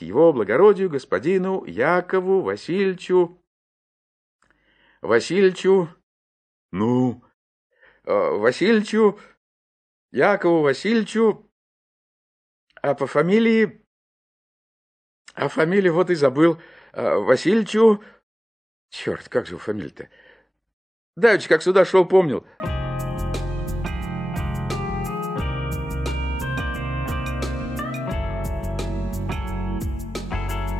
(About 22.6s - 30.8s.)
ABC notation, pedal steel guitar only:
X:1
M:4/4
L:1/8
Q:"Swing 16ths" 1/4=88
K:Fm
V:1 name="Pedal steel guitar"
e3 z3 G A | B2 B c c3 =e- | =e3 z4 z |]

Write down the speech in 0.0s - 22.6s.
его благородию, господину Якову Васильевичу...» «Васильевичу...» «Ну?» э, «Васильевичу... Якову Васильевичу... А по фамилии...» А фамилию вот и забыл. А, Васильевичу... Черт, как же фамилия-то? Давич, как сюда шел, помнил.